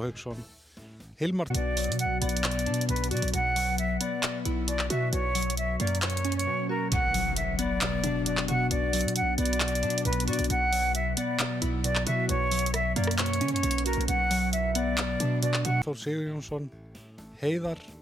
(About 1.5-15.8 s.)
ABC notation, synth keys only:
X:1
M:4/4
L:1/8
Q:1/4=134
K:Bm
V:1 name="Synth keys" clef=bass
[B,,DF] F,2 B, B,, D B,, F | B,, F,2 B, B,, E B,, F | B,, F,2 ^A, B,, C B,, F | B,, F,2 B, B,, D B,, F |
B,, F,2 B, B,, D B,, F | B,, F,2 B, B,, E B,, F | B,, F,2 ^A, B,, C B,, F | B,, F,2 B, B,, D B,, F |]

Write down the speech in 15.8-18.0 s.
Þór Sigurjónsson, Heiðar